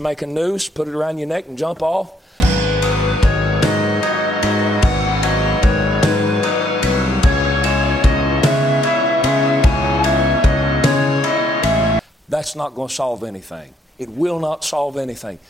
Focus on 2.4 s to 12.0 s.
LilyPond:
<<
  \new Staff \with { instrumentName = "Glockenspiel" } { \time 6/8 \key gis \minor \tempo 4. = 50 fis'''8 dis'''4 fis'''8 gis'''8 b'''8~ | b'''8 gis'''8 fis'''8 gis'''4 b'''8 | gis'''8 e''''4 fis'''8 gis'''8 b'''8~ | b'''8 gis'''8 fis'''8 gis'''4 b'''8 | }
  \new Staff \with { instrumentName = "Lead electric guitar" } { \time 6/8 \key gis \minor b'4 cis''8 dis''4. | fis''8 dis''8 cis''8 b'4 r8 | cis''4 dis''8 e''4. | gis''8 e''8 dis''8 cis''8 dis''8 e''8 | }
  \new Staff \with { instrumentName = "Analog synth pad" } { \time 6/8 \key gis \minor <gis fis' b'>2.~ | <gis fis' b'>2. | <b e' cis''>2.~ | <b e' cis''>2. | }
  \new Staff \with { instrumentName = "Clean electric guitar" } { \clef bass \time 6/8 \key gis \minor gis,8 fis8 dis8 fis8 dis'8 fis8 | gis,8 fis8 dis8 fis8 dis'8 fis8 | cis8 gis8 cis8 gis8 e'8 gis8 | cis8 gis8 cis8 gis8 e'8 gis8 | }
  \new Staff \with { instrumentName = "Fingered electric bass" } { \clef bass \time 6/8 \key gis \minor gis,,4 gis,,8 gis,8 r8 gis,8 | gis,,4 gis,,8 gis,8 r8 bis,,8 | cis,4 cis,8 cis8 r8 cis8 | cis,4 cis,8 cis8 r8 a,,8 | }
  \new DrumStaff \with { instrumentName = "Drums" } \drummode { \time 6/8 <cymc bd>8 cymr8 <bd cymr>8 <cymr sn>8 cymr8 cymr8 | <bd cymr>8 cymr8 <bd cymr>8 <cymr sn>8 cymr8 cymr8 | <bd cymr>8 cymr8 <bd cymr>8 <cymr sn>8 cymr8 cymr8 | <bd cymr>8 cymr8 <bd cymr>8 <cymr sn>8 cymr8 cymr8 | }
>>